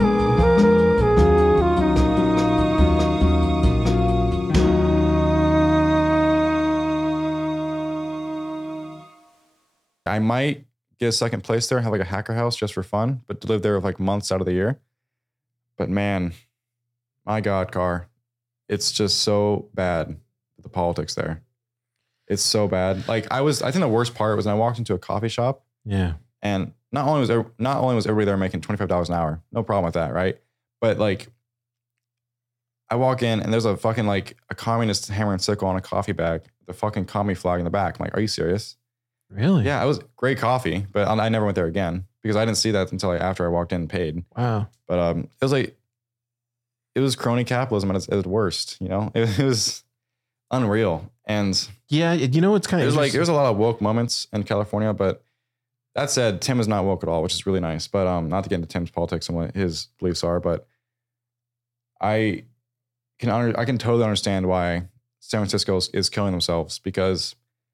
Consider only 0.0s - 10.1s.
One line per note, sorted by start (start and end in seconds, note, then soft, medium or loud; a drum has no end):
0.00 0.38 A#1 medium
0.00 0.37 A#2 medium
0.00 0.38 G#3 medium
0.00 0.38 B3 medium
0.00 0.38 D4 medium
0.00 0.45 G#4 medium
0.00 1.17 A#4 medium
0.00 1.17 G#5 medium
0.00 1.17 D6 medium
0.19 kick soft
0.19 closed hi-hat soft
0.37 0.94 F2 medium
0.37 1.15 F3 medium
0.37 kick medium
0.37 closed hi-hat medium
0.43 0.61 A#4 medium
0.56 1.13 G#3 medium
0.56 1.14 B3 medium
0.56 1.14 D4 medium
0.56 cross-stick medium
0.56 closed hi-hat soft
0.63 1.03 A#4 loud
0.78 closed hi-hat soft
0.97 1.16 A#1 medium
0.97 kick soft
0.97 closed hi-hat soft
1.02 1.63 G#4 medium
1.16 1.54 D#2 medium
1.16 1.95 D#3 medium
1.16 1.73 F#3 medium
1.16 1.74 C#4 medium
1.16 1.74 F4 medium
1.16 4.51 F5 medium
1.16 4.52 C#6 medium
1.16 4.52 D#6 medium
1.16 kick medium
1.16 cross-stick medium
1.16 closed hi-hat medium
1.37 closed hi-hat soft
1.57 1.96 D#2 medium
1.57 closed hi-hat soft
1.62 1.79 F4 medium
1.76 2.14 F#3 medium
1.76 2.14 C#4 medium
1.76 2.14 F4 medium
1.76 kick soft
1.76 closed hi-hat soft
1.81 4.06 D#4 medium
1.96 2.54 A#1 medium
1.96 2.76 A#2 medium
1.96 kick medium
1.96 cross-stick medium
1.96 closed hi-hat medium
2.16 2.75 F#3 soft
2.16 2.75 C#4 medium
2.16 2.76 F4 medium
2.16 closed hi-hat soft
2.37 cross-stick medium
2.37 closed hi-hat soft
2.57 2.77 D#2 medium
2.57 kick soft
2.57 closed hi-hat soft
2.78 3.18 D#2 medium
2.78 3.62 D#3 medium
2.78 3.18 F#3 medium
2.78 3.18 C#4 medium
2.78 3.18 F4 medium
2.78 kick medium
2.78 closed hi-hat medium
2.99 cross-stick medium
2.99 closed hi-hat soft
3.20 3.65 D#2 medium
3.20 3.82 F#3 medium
3.20 3.82 C#4 soft
3.20 3.83 F4 medium
3.20 closed hi-hat soft
3.42 kick soft
3.42 closed hi-hat soft
3.63 4.27 A#1 medium
3.63 4.52 A#2 medium
3.63 kick medium
3.63 closed hi-hat medium
3.85 4.50 F#3 medium
3.85 4.50 C#4 medium
3.85 4.50 F4 medium
3.85 cross-stick medium
3.85 closed hi-hat soft
4.08 closed hi-hat soft
4.31 4.52 D#2 medium
4.31 kick soft
4.31 closed hi-hat soft
4.50 8.98 D#3 medium
4.54 8.99 D#2 medium
4.54 9.04 F#3 medium
4.54 9.01 D#4 medium
4.54 9.01 F5 medium
4.54 9.00 C#6 medium
4.54 9.00 D#6 medium
4.54 kick medium
4.54 snare medium
4.54 ride bell medium
4.60 9.09 C#4 medium
4.64 9.13 F4 medium